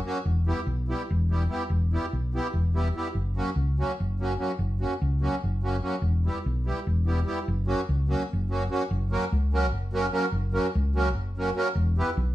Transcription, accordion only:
0.05 F#3 A#3 C#4 F#4
0.46 G3 B3 E4 G4
0.88 G3 B3 E4 G4
1.29 G3 B3 E4 G4
1.49 G3 B3 E4 G4
1.92 G3 B3 E4 G4
2.33 G3 B3 E4 G4
2.74 G3 B3 E4 G4
2.95 G3 B3 E4 G4
3.36 F#3 A#3 C#4 F#4
3.78 F#3 A#3 C#4 F#4
4.20 F#3 A#3 C#4 F#4
4.38 F#3 A#3 C#4 F#4
4.79 F#3 A#3 C#4 F#4
5.21 F#3 A#3 C#4 F#4
5.62 F#3 A#3 C#4 F#4
5.82 F#3 A#3 C#4 F#4
6.25 G3 B3 E4 G4
6.65 G3 B3 E4 G4
7.05 G3 B3 E4 G4
7.25 G3 B3 E4 G4
7.66 F#3 A#3 C#4 F#4
8.08 F#3 A#3 C#4 F#4
8.49 F#3 A#3 C#4 F#4
8.69 F#3 A#3 C#4 F#4
9.11 F#3 A#3 C#4 F#4 A#4
9.53 F#3 A#3 C#4 F#4 A#4
9.93 F#3 A#3 C#4 F#4 A#4
10.11 F#3 A#3 C#4 F#4 A#4
10.52 F#3 A#3 C#4 F#4 A#4
10.95 F#3 A#3 C#4 F#4 A#4
11.37 F#3 A#3 C#4 F#4 A#4
11.55 F#3 A#3 C#4 F#4 A#4
11.98 G3 B3 E4 G4 B4

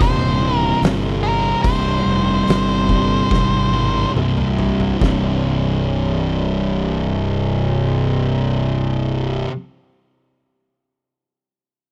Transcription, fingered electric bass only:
0.00 D#1
0.82 G1
1.64 C1
2.06 F1
2.48 G1
3.31 G#1
4.16 C2
5.01 C1

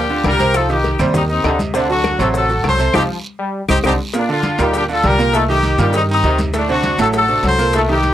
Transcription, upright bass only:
Already playing: D2
0.24 C2
0.99 D#2
1.44 D2
2.19 A1
2.64 C2
2.94 C2
3.69 C2
3.84 C2
4.59 D2
5.04 C2
5.78 G2
6.23 D2
6.98 A1
7.43 C2

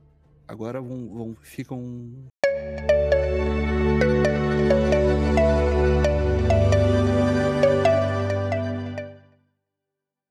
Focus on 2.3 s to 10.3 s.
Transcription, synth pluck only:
2.44 C#5
2.89 D5
3.12 C#5
4.01 B4
4.25 D5
4.70 C#5
4.92 D5
5.37 E5
6.04 D5
6.50 E5
6.72 D5
7.63 C#5
7.85 E5
8.30 D5
8.52 E5
8.98 D5

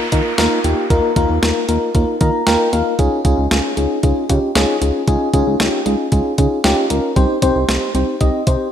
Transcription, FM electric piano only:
0.12 A#3 D#4 F4 A#4
0.38 A#3 D#4 F4 A#4
0.64 A#3 D#4 F4 G4
0.90 A#3 D#4 F4 A#4
1.16 A#3 D#4 F4 A#4
1.42 A#3 D#4 F4 A#4
1.69 A#3 D#4 F4 A#4
1.95 A#3 D#4 F4 A#4
2.21 A#3 D#4 F4 A#4 A#5
2.47 A#3 D#4 F4 A#4 G5
2.73 A#3 D#4 F4 A#4 F5
2.99 C#4 D#4 F4 G#4
3.25 C#4 D#4 F4 G#4
3.51 C#4 D#4 F4 G#4
3.77 C#4 D#4 F4 G#4
4.03 C#4 D#4 F4 G#4
4.29 C#4 D#4 F4 G4
4.56 C#4 D#4 F4 G#4
4.82 C#4 D#4 F4 G#4
5.08 C#4 D#4 F4 G#4
5.34 C#4 D#4 F4 G#4
5.60 C#4 D#4 F4 G4
5.86 C#4 D#4 F4 G#4
6.12 C#4 D#4 F4 G#4
6.38 C#4 D#4 F4 G#4
6.64 C#4 D#4 F4 G4
6.90 C#4 D#4 F4 A#4
7.16 C4 D#4 G4 C5
7.43 C4 D#4 G4 C5
7.69 C4 D#4 G4 C5
7.95 C4 D#4 G4 C5
8.21 C4 D#4 G4 D#5
8.47 C4 D#4 G4 C5

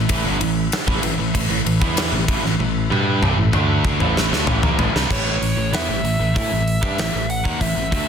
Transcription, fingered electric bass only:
0.09 A1
0.25 G1
0.41 A1
0.87 A1
1.04 A1
1.19 A1
1.35 A1
1.50 A1
1.65 A1
1.81 E2
2.12 A1
2.28 A1
2.43 A1
2.59 A1
2.90 G2
3.22 C2
3.38 A1
3.53 D2
4.00 A1
4.31 D2
4.47 A1
4.63 D#2
4.78 A1
4.94 C2
5.11 A1
5.42 A1
5.57 A1
5.73 E2
5.89 A1
6.04 A1
6.20 A1
6.36 A2
6.51 A1
6.83 G2
6.98 A1
7.14 A1
7.45 D#2
7.61 A1
7.77 A1
7.92 D2

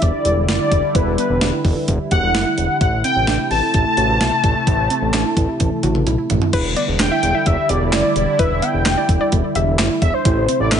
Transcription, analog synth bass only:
0.02 E1
0.25 E1
0.37 E1
0.48 F#1
0.72 E1
0.95 E1
1.07 E1
1.30 E1
1.42 E1
1.65 E1
1.88 E1
2.12 E1
2.23 E1
2.35 F#1
2.58 E1
2.81 A1
2.93 A1
3.16 A1
3.28 A1
3.51 A1
3.74 A1
3.97 A1
4.09 A1
4.21 B1
4.44 A1
4.67 A1
4.79 A1
5.02 A1
5.14 A1
5.37 A1
5.60 A1
5.83 A1
5.95 A1
6.07 B1
6.30 A1
6.53 E1
6.65 E1
6.88 E1
7.00 E1
7.23 E1
7.46 E1
7.69 E1
7.81 E1
7.93 F#1
8.16 E1
8.39 E1
8.51 E1
8.74 E1
8.86 E1
9.09 E1
9.33 E1
9.55 E1
9.67 E1
9.79 F#1
10.02 E1
10.25 A1
10.37 A1
10.60 A1
10.72 A1

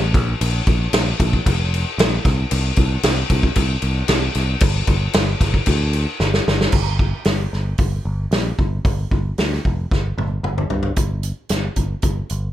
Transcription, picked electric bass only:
Already playing: A1
0.15 A#1
0.41 A#1
0.67 A#1
0.93 A#1
1.20 A#1
1.46 F1
1.98 A#1
2.26 C2
2.52 C2
2.77 C2
3.04 C2
3.30 C2
3.56 C2
3.83 C2
4.09 C2
4.35 C2
4.62 G1
4.87 G1
5.15 G1
5.41 G1
5.67 D2
6.20 G1
6.48 G1
6.73 G1
7.26 G1
7.53 G1
7.78 G1
8.05 G1
8.31 A#1
8.59 G1
8.85 G1
9.11 G1
9.38 D2
9.66 F1
9.92 G1
10.18 G1
10.43 G1
10.71 G2
10.97 G1
11.50 G1
11.76 G1
12.03 G1
12.31 G1

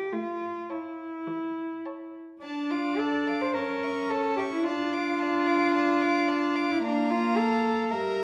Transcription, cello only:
Already playing: G4
0.13 F4
0.70 E4
2.42 D4
2.71 F4
2.98 A4
3.41 C5
3.54 A#4
4.10 A4
4.37 G4
4.52 E4
4.64 F4
6.71 E4
6.84 D4
7.11 F4
7.37 A4
7.91 A#4

